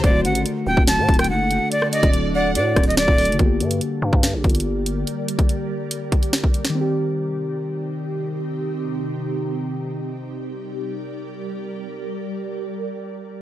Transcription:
0.00 0.26 D1 loud
0.00 3.33 D3 medium
0.00 3.36 D3 medium
0.00 3.36 D4 medium
0.00 3.36 F#4 medium
0.00 3.36 A4 medium
0.00 kick loud
0.00 closed hi-hat medium
0.04 3.36 A3 medium
0.04 0.21 D5 medium
0.10 3.38 F#4 medium
0.25 0.45 A1 loud
0.25 0.41 F#5 medium
0.25 closed hi-hat medium
0.35 closed hi-hat medium
0.46 closed hi-hat medium
0.67 0.77 D1 loud
0.67 0.83 G5 medium
0.77 1.00 D1 loud
0.77 kick loud
0.87 1.17 A5 medium
0.87 snare loud
0.87 closed hi-hat medium
0.98 1.08 A2 loud
1.09 1.31 D1 loud
1.09 kick loud
1.09 closed hi-hat medium
1.14 closed hi-hat medium
1.19 1.28 G5 medium
1.19 cross-stick loud
1.19 closed hi-hat medium
1.24 closed hi-hat medium
1.30 1.60 F#1 loud
1.30 1.69 F#5 medium
1.51 closed hi-hat medium
1.72 1.88 D5 medium
1.72 closed hi-hat medium
1.82 cross-stick medium
1.92 2.32 D5 medium
1.92 2.09 D#5 medium
1.92 closed hi-hat medium
2.03 2.57 D1 loud
2.03 kick loud
2.03 closed hi-hat medium
2.13 closed hi-hat medium
2.35 2.51 D5 medium
2.35 2.55 F#5 medium
2.55 2.75 A2 loud
2.55 2.85 D5 medium
2.55 closed hi-hat loud
2.76 3.07 D1 loud
2.76 kick medium
2.76 cross-stick medium
2.76 closed hi-hat medium
2.83 2.95 D#5 medium
2.83 closed hi-hat medium
2.90 closed hi-hat medium
2.97 3.37 D5 loud
2.97 snare loud
3.08 3.30 D1 loud
3.08 kick medium
3.18 closed hi-hat medium
3.18 open hi-hat medium
3.25 3.39 F#1 loud
3.25 closed hi-hat medium
3.32 6.68 D3 medium
3.32 closed hi-hat medium
3.39 3.62 G1 loud
3.39 6.72 G3 medium
3.39 6.71 A#3 medium
3.39 6.72 G4 medium
3.39 6.72 A#4 medium
3.39 6.72 D5 medium
3.39 kick loud
3.39 closed hi-hat medium
3.45 6.74 G4 medium
3.60 3.80 G2 loud
3.60 closed hi-hat medium
3.71 closed hi-hat medium
3.81 closed hi-hat medium
4.02 4.12 G2 loud
4.13 4.35 G2 loud
4.13 kick medium
4.23 snare loud
4.23 closed hi-hat medium
4.34 4.44 A#1 loud
4.44 5.05 G1 loud
4.44 kick medium
4.44 closed hi-hat soft
4.50 closed hi-hat medium
4.55 closed hi-hat medium
4.60 closed hi-hat medium
4.86 closed hi-hat medium
5.07 closed hi-hat medium
5.28 closed hi-hat medium
5.39 kick loud
5.39 closed hi-hat medium
5.49 closed hi-hat medium
5.91 closed hi-hat medium
6.12 kick medium
6.12 closed hi-hat medium
6.23 closed hi-hat medium
6.33 snare loud
6.44 kick medium
6.54 closed hi-hat medium
6.65 snare medium
6.65 closed hi-hat medium
6.69 10.04 D#3 medium
6.75 10.07 C3 medium
6.75 10.07 C4 medium
6.75 10.07 D#4 medium
6.75 10.07 G4 medium
6.81 10.10 G4 medium
10.11 13.41 G3 medium
10.11 13.41 G4 medium
10.11 13.41 A#4 medium
10.11 13.41 D5 medium

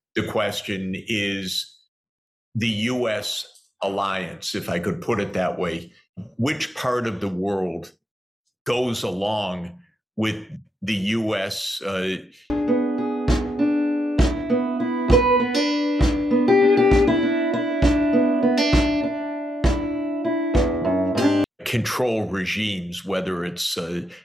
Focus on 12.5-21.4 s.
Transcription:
12.50 12.92 E2 medium
12.50 12.67 B3 soft
12.50 13.58 D4 soft
12.50 12.98 G#4 soft
12.68 14.49 B3 soft
12.98 14.18 G#4 soft
13.28 13.83 E2 medium
13.28 kick medium
13.59 14.21 D4 soft
14.18 14.73 E2 medium
14.18 14.79 E4 soft
14.18 kick medium
14.50 15.39 B3 soft
14.80 15.12 E4 soft
15.08 15.63 E2 medium
15.08 kick medium
15.12 16.47 B4 medium
15.40 15.54 B3 soft
15.54 16.60 D4 soft
15.99 16.54 E2 medium
15.99 kick medium
16.31 17.78 B3 soft
16.48 16.76 G4 medium
16.61 17.22 D4 soft
16.77 17.07 G4 medium
16.91 17.46 E2 medium
16.91 kick medium
17.07 17.52 E4 loud
17.23 17.79 D4 soft
17.54 19.63 E4 medium
17.82 18.37 E2 medium
17.82 18.42 D4 soft
17.82 kick medium
18.13 18.41 B3 soft
18.43 18.57 B3 soft
18.57 19.02 D4 soft
18.72 19.27 E2 medium
18.72 kick medium
19.03 21.15 D4 soft
19.64 20.18 E2 medium
19.64 20.24 E4 soft
19.64 kick medium
20.25 21.18 E4 soft
20.54 20.84 E2 medium
20.54 kick medium
20.85 21.15 F#2 medium
21.15 21.44 G#2 medium
21.15 21.44 D4 medium
21.15 21.44 G4 medium

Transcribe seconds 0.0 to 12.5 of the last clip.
the question is the U.S. alliance, if I could put it that way. Which part of the world goes along with the U.S. Uh,